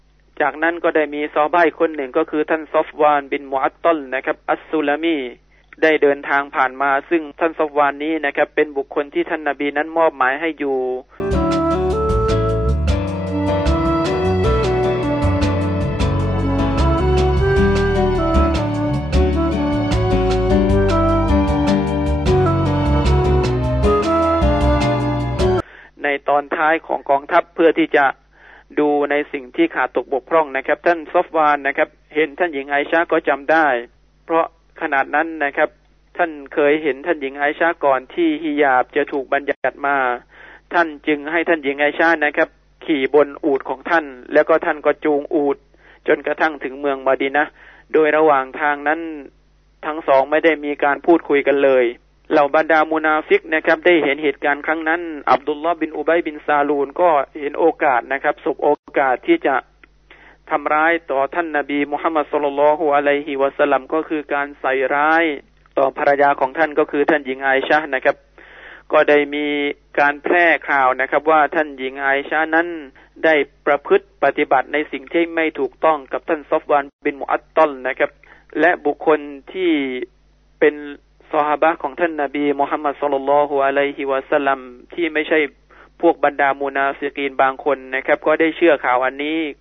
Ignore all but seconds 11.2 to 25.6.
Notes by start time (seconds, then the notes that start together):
Already playing: G4
11.31 D2 D3 F#3 C#4 E4, kick, closed hi-hat
11.35 E4
11.51 cross-stick, closed hi-hat
11.70 F#3 C#4 E4, closed hi-hat
11.75 F#4
11.89 A4, kick, closed hi-hat
12.09 A1 A2, kick, closed hi-hat
12.28 A1 F#3 C#4 E4, cross-stick, closed hi-hat
12.49 closed hi-hat
12.68 D2, kick, closed hi-hat
12.87 F#2 E3 A#3 D4 A#4 E5, kick, cross-stick, closed hi-hat
13.07 closed hi-hat
13.26 closed hi-hat
13.31 D4
13.46 E3 A#3 D4, kick, closed hi-hat
13.65 D2 F#2 E4, kick, cross-stick, closed hi-hat
13.85 D2, closed hi-hat
14.05 E3 A#3 D4 F#4, cross-stick, closed hi-hat
14.24 F#2, kick, closed hi-hat
14.44 B1 B2 E3 A3 D4 A4 C#5, kick, closed hi-hat
14.63 F#4, cross-stick, closed hi-hat
14.83 E3 A3 D4, closed hi-hat
15.02 D4, kick, closed hi-hat
15.22 F#2, kick, closed hi-hat
15.41 F#2 E3 A3 D4, cross-stick, closed hi-hat
15.61 closed hi-hat
15.80 G1, kick, closed hi-hat
15.99 F#1 F#2 E3 A3 C#4 E4 F#5, kick, cross-stick, closed hi-hat
16.19 closed hi-hat
16.39 C#4, closed hi-hat
16.58 E3 A3 C#4, kick, closed hi-hat
16.78 C#2 C#3 E4, kick, cross-stick, closed hi-hat
16.97 C#2 F#4, closed hi-hat
17.17 E3 A3 C#4, cross-stick, closed hi-hat
17.37 F#1 G4, kick, closed hi-hat
17.56 E1 E3 G3 D4, kick, closed hi-hat
17.75 cross-stick, closed hi-hat
17.95 G3 D4 F#4, closed hi-hat
18.15 E4, kick, closed hi-hat
18.34 D2 D3 F#3 A3 C#4 C#5, kick, closed hi-hat
18.54 A1 F#3 A3, cross-stick, closed hi-hat
18.59 D4
18.74 closed hi-hat
18.93 D2, kick, closed hi-hat
19.13 D2 D3 F#3 A3 C#4 F#4 C#5 F#5, kick, cross-stick, closed hi-hat
19.33 E4, closed hi-hat
19.51 F#3 A3 D4, closed hi-hat
19.71 A1, closed hi-hat
19.91 A1 A2 F#4, kick, cross-stick, closed hi-hat
20.10 A1 F#3 A3 C#4, closed hi-hat
20.30 cross-stick, closed hi-hat
20.50 G3 A#3 D4, kick, closed hi-hat
20.66 G1 G2 A#4 G5, kick, closed hi-hat
20.71 G4
20.89 E4, cross-stick, closed hi-hat
21.08 closed hi-hat
21.28 D2 G3 A#3 D4, closed hi-hat
21.47 D2 D3, kick, closed hi-hat
21.67 D2 G3 A#3 D4, cross-stick, closed hi-hat
21.87 closed hi-hat
22.06 kick, closed hi-hat
22.26 F#1 F#2 E3 A#3 C#4 E4 F#4 A#4 F#5, kick, cross-stick, closed hi-hat
22.46 E4, closed hi-hat
22.65 E3 A#3 D4, closed hi-hat
22.85 C#2, closed hi-hat
23.05 C#2 C#3 F#4, kick, cross-stick, closed hi-hat
23.24 C#2 D#3 A3 C4, closed hi-hat
23.43 B1 C4 A4 D#5, cross-stick, closed hi-hat
23.63 kick, closed hi-hat
23.82 E2 E3 G#3 D4 F4 G#4 F5, kick, closed hi-hat
24.02 E4, cross-stick, closed hi-hat
24.22 closed hi-hat
24.41 B1 G#3 D4 F4, kick, closed hi-hat
24.60 B1 B2, kick, closed hi-hat
24.81 B1 G#3 D4 F4, cross-stick, closed hi-hat
25.00 closed hi-hat
25.20 closed hi-hat
25.39 A1 A2 G3 C#4 E4 F#4 A4 C#5 G6, kick, cross-stick, closed hi-hat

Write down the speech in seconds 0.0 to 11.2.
จากนั้นก็ได้มีซอบ้ายคนหนึ่งก็คือท่านซอฟวานบินมูอัตตลนะครับ อัสซุลามีได้เดินทางผ่านมา ซึ่งท่านซอฟวานนี้นะครับ เป็นบุคคลที่ท่านนาบีนั้นมอบหมายให้อยู่